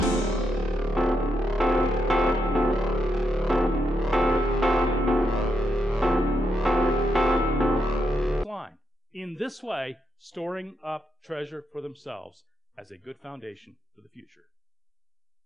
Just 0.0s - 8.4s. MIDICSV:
0, 0, Header, 1, 4, 480
1, 0, Start_track
1, 0, Tempo, 631579
1, 19, Time_signature, 4, 2, 24, 8
1, 6412, End_track
2, 0, Start_track
2, 0, Title_t, "Tine electric piano"
2, 0, Program_c, 0, 4
2, 16, Note_on_c, 0, 60, 65
2, 17, Note_on_c, 0, 65, 60
2, 17, Note_on_c, 0, 66, 57
2, 17, Note_on_c, 0, 69, 69
2, 136, Note_off_c, 0, 60, 0
2, 136, Note_off_c, 0, 65, 0
2, 136, Note_off_c, 0, 66, 0
2, 136, Note_off_c, 0, 69, 0
2, 735, Note_on_c, 0, 60, 69
2, 735, Note_on_c, 0, 66, 64
2, 736, Note_on_c, 0, 65, 62
2, 736, Note_on_c, 0, 69, 77
2, 855, Note_off_c, 0, 60, 0
2, 855, Note_off_c, 0, 66, 0
2, 856, Note_off_c, 0, 65, 0
2, 856, Note_off_c, 0, 69, 0
2, 1217, Note_on_c, 0, 65, 73
2, 1218, Note_on_c, 0, 66, 73
2, 1218, Note_on_c, 0, 69, 89
2, 1219, Note_on_c, 0, 60, 84
2, 1394, Note_off_c, 0, 60, 0
2, 1394, Note_off_c, 0, 65, 0
2, 1394, Note_off_c, 0, 66, 0
2, 1394, Note_off_c, 0, 69, 0
2, 1595, Note_on_c, 0, 60, 89
2, 1595, Note_on_c, 0, 66, 74
2, 1595, Note_on_c, 0, 69, 98
2, 1597, Note_on_c, 0, 65, 78
2, 1749, Note_off_c, 0, 60, 0
2, 1749, Note_off_c, 0, 66, 0
2, 1749, Note_off_c, 0, 69, 0
2, 1750, Note_off_c, 0, 65, 0
2, 1938, Note_on_c, 0, 60, 67
2, 1939, Note_on_c, 0, 65, 60
2, 1939, Note_on_c, 0, 69, 72
2, 1940, Note_on_c, 0, 66, 61
2, 2057, Note_off_c, 0, 60, 0
2, 2057, Note_off_c, 0, 65, 0
2, 2057, Note_off_c, 0, 66, 0
2, 2057, Note_off_c, 0, 69, 0
2, 2659, Note_on_c, 0, 60, 69
2, 2659, Note_on_c, 0, 65, 63
2, 2659, Note_on_c, 0, 66, 63
2, 2659, Note_on_c, 0, 69, 79
2, 2777, Note_off_c, 0, 60, 0
2, 2777, Note_off_c, 0, 65, 0
2, 2777, Note_off_c, 0, 66, 0
2, 2777, Note_off_c, 0, 69, 0
2, 3138, Note_on_c, 0, 60, 81
2, 3138, Note_on_c, 0, 65, 71
2, 3138, Note_on_c, 0, 66, 74
2, 3138, Note_on_c, 0, 69, 93
2, 3314, Note_off_c, 0, 60, 0
2, 3314, Note_off_c, 0, 65, 0
2, 3314, Note_off_c, 0, 66, 0
2, 3314, Note_off_c, 0, 69, 0
2, 3514, Note_on_c, 0, 60, 87
2, 3514, Note_on_c, 0, 66, 77
2, 3514, Note_on_c, 0, 69, 94
2, 3515, Note_on_c, 0, 65, 81
2, 3668, Note_off_c, 0, 60, 0
2, 3668, Note_off_c, 0, 69, 0
2, 3669, Note_off_c, 0, 65, 0
2, 3669, Note_off_c, 0, 66, 0
2, 3857, Note_on_c, 0, 60, 67
2, 3857, Note_on_c, 0, 65, 62
2, 3857, Note_on_c, 0, 66, 64
2, 3857, Note_on_c, 0, 69, 72
2, 3976, Note_off_c, 0, 60, 0
2, 3976, Note_off_c, 0, 65, 0
2, 3976, Note_off_c, 0, 66, 0
2, 3976, Note_off_c, 0, 69, 0
2, 4576, Note_on_c, 0, 66, 67
2, 4576, Note_on_c, 0, 69, 78
2, 4577, Note_on_c, 0, 60, 70
2, 4577, Note_on_c, 0, 65, 64
2, 4696, Note_off_c, 0, 60, 0
2, 4696, Note_off_c, 0, 65, 0
2, 4696, Note_off_c, 0, 66, 0
2, 4696, Note_off_c, 0, 69, 0
2, 5056, Note_on_c, 0, 65, 75
2, 5056, Note_on_c, 0, 66, 73
2, 5056, Note_on_c, 0, 69, 87
2, 5057, Note_on_c, 0, 60, 79
2, 5233, Note_off_c, 0, 60, 0
2, 5233, Note_off_c, 0, 65, 0
2, 5233, Note_off_c, 0, 66, 0
2, 5233, Note_off_c, 0, 69, 0
2, 5435, Note_on_c, 0, 60, 86
2, 5435, Note_on_c, 0, 65, 81
2, 5435, Note_on_c, 0, 69, 97
2, 5436, Note_on_c, 0, 66, 76
2, 5589, Note_off_c, 0, 60, 0
2, 5589, Note_off_c, 0, 65, 0
2, 5589, Note_off_c, 0, 66, 0
2, 5589, Note_off_c, 0, 69, 0
2, 5778, Note_on_c, 0, 60, 68
2, 5778, Note_on_c, 0, 65, 62
2, 5778, Note_on_c, 0, 66, 62
2, 5778, Note_on_c, 0, 69, 74
2, 5896, Note_off_c, 0, 60, 0
2, 5896, Note_off_c, 0, 65, 0
2, 5896, Note_off_c, 0, 66, 0
2, 5896, Note_off_c, 0, 69, 0
2, 6412, End_track
3, 0, Start_track
3, 0, Title_t, "Wobble bass"
3, 0, Program_c, 1, 39
3, 17, Note_on_c, 1, 26, 86
3, 6412, Note_off_c, 1, 26, 0
3, 6412, End_track
4, 0, Start_track
4, 0, Title_t, "Drums"
4, 19, Note_on_c, 9, 49, 69
4, 95, Note_off_c, 9, 49, 0
4, 6412, End_track
0, 0, End_of_file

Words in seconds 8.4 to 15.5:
line. in this way, storing up treasure for themselves as a good foundation for the future.